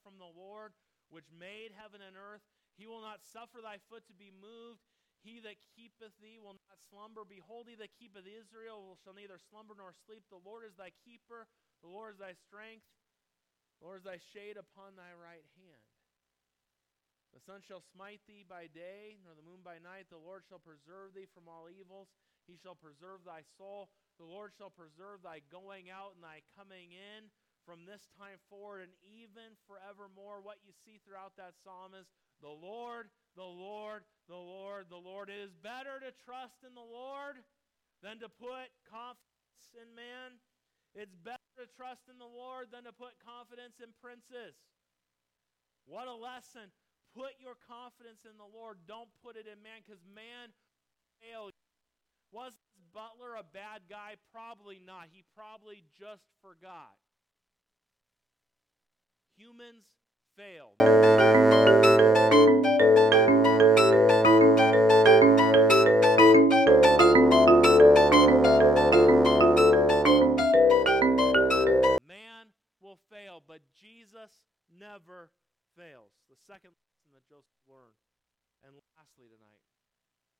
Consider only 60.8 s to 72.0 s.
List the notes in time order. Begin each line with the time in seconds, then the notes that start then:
Already playing: A2 D5
60.86 A4
61.03 A5
61.18 G4 G5
61.35 C4
61.50 D5 C6
61.67 G4
61.82 G4 E6
61.99 A4 C5
62.15 A5
62.31 D4 A4 C6
62.48 C4
62.63 D5 G5
62.80 A2 A4 B4
62.96 A5
63.12 A4 G5
63.28 C#4
63.44 C#5 B5
63.60 A4
63.76 G4 E6
63.92 B4
64.09 A5
64.25 E4 A4 B5
64.41 C#4
64.57 C#5 G5
64.73 A4 B4
64.90 A5
65.05 G4 A4 G5
65.22 C#4
65.38 C#5 B5
65.54 A4
65.69 G4 E6
65.86 B4
66.02 A5
66.18 E4 A4 B5
66.34 C#4
66.51 C#5 G5
66.67 D2 A4 C5
66.83 A5
66.99 F4 A4 F5
67.15 C4
67.31 E5 C6
67.48 F4
67.63 A4 E6
67.80 A4 D5
67.96 A5
68.12 D4 C5 C6
68.28 C4
68.44 E5 F5
68.60 A4 C5
68.76 A5
68.92 F4 A4 F5
69.09 C4
69.25 E5 C6
69.41 F4
69.57 A4 E6
69.73 A4 D5
69.89 A5
70.05 D4 C5 C6
70.22 C4
70.37 E5 F5
70.54 C2 B4
70.70 B5
70.86 G4 G5
71.02 C4
71.18 D5 C6
71.34 G4
71.50 G4 E6
71.67 B4 C5
71.83 B5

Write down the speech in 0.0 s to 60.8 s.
from the Lord, which made heaven and earth. He will not suffer thy foot to be moved. He that keepeth thee will not slumber. Behold, he that keepeth Israel shall neither slumber nor sleep. The Lord is thy keeper, the Lord is thy strength, the Lord is thy shade upon thy right hand. The sun shall smite thee by day, nor the moon by night. The Lord shall preserve thee from all evils. He shall preserve thy soul. The Lord shall preserve thy going out and thy coming in from this time forward and even forevermore. What you see throughout that psalm is the Lord, the Lord, the Lord, the Lord. It is better to trust in the Lord than to put confidence in man. It's better to trust in the Lord than to put confidence in princes. What a lesson. Put your confidence in the Lord. Don't put it in man because man fails. Was Butler a bad guy? Probably not. He probably just forgot. Humans fail.